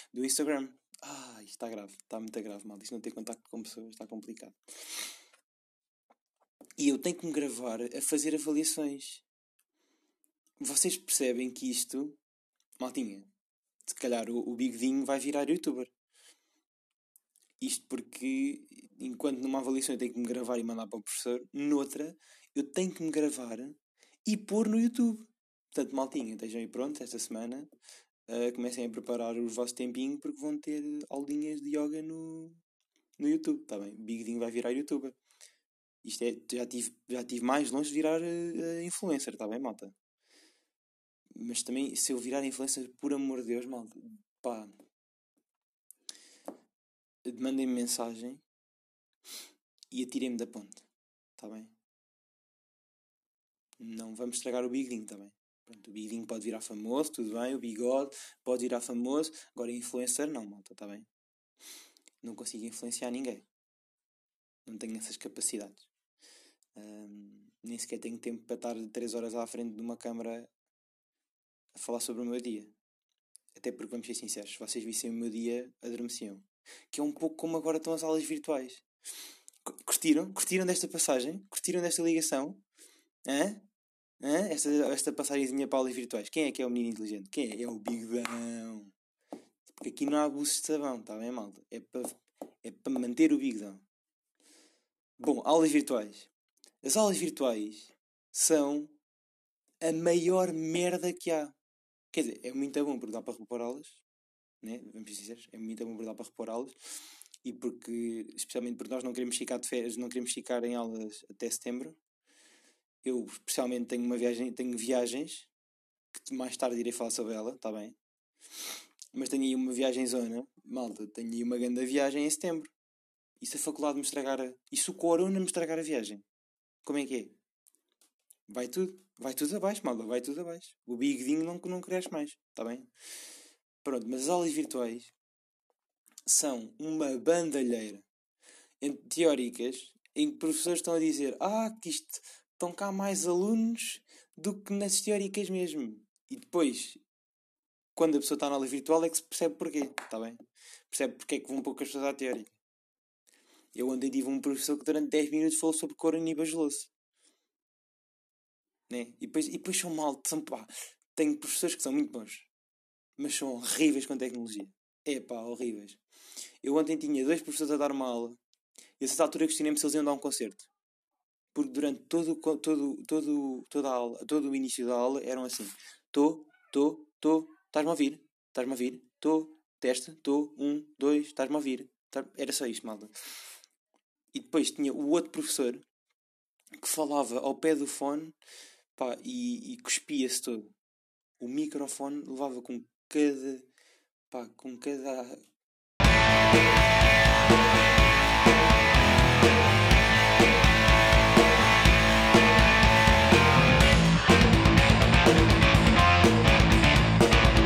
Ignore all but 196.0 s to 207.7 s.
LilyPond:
<<
  \new Staff \with { instrumentName = "Distorted electric guitar" } { \clef bass \time 4/4 \tempo 4 = 124 <a, e a>4 <a, e a>8 <a, e a>8 <a, e a>4 <a, e a>8 <a, e a>8 | <a, e a>4 <a, e a>8 <a, e a>8 <e, b, e>4 <f, c f>8 <f, c f>8 | <a, e a>4 <a, e a>8 <a, e a>8 <a, e a>4 <a, e a>8 <a, e a>8 | <a, e a>4 <a, e a>8 <a, e a>8 <a, e a>4 <f, c f>8 <f, c f>8 |
<a, e>16 <a, e>8 r16 <f c'>16 <a, e>16 <a, e>16 <a, e>16 <a, e>16 <a, e>16 <a, e>16 <bes, f>16 <a, e>16 <a, e>16 <a, e>16 <a, e>16 | <a, e>16 <a, e>16 <f c' f'>8 <a, e>8 <a, e>16 <a, e>16 <a, e>16 <d a>16 <a, e>8 r16 <a, e>16 <a, e>16 <a, e>16 | }
  \new Staff \with { instrumentName = "Picked electric bass" } { \clef bass \time 4/4 a,,8 a,,8 a,,8 a,,8 a,,8 a,,8 a,,8 a,,8 | a,,4 a,,8 dis,8 e,,8 e,,8 f,,8 gis,,8 | a,,8 a,,8 a,,8 a,,8 a,,8 a,,8 a,,8 a,,8 | a,,4 a,,8 a,,8 a,,8 e,,8 f,,8 bes,,8 |
a,,16 a,,8 r16 f,16 a,,16 a,,16 a,,16 a,,16 a,,16 a,,16 bes,,16 a,,16 a,,16 a,,16 a,,16 | a,,16 a,,16 f,8 a,,8 a,,16 a,,16 a,,16 d,16 a,,8 r16 a,,16 a,,16 a,,16 | }
  \new DrumStaff \with { instrumentName = "Drums" } \drummode { \time 4/4 <cymc bd>8 hho8 <hho sn>8 <hho bd>8 <hho bd>8 <hho bd>8 <hho sn>8 <hho sn>8 | <hho bd>8 hho8 <hho sn>8 <hho bd>8 <hho bd>8 <hho bd>8 <hho sn>8 hho8 | <hho bd>8 hho8 sn8 <hho bd>8 <hho bd>8 <hho bd>8 <hho sn>8 hho8 | <hho bd>8 hho8 <hho sn>8 <hho bd>8 <hho bd>8 <hho bd>8 <hho sn>8 tommh16 tomfh16 |
<cymc bd>16 bd16 cymc8 <cymc sn>16 bd16 <cymc bd>16 bd16 <cymc bd>16 bd16 <cymc bd>16 bd16 <cymc sn>16 <bd sn>16 <cymc bd>16 bd16 | <cymc bd>16 bd16 <cymc bd>8 <cymc sn>8 <cymc bd>16 bd16 <cymc bd>16 bd16 <cymc bd>8 <cymc sn>16 bd16 <cymc bd>16 bd16 | }
>>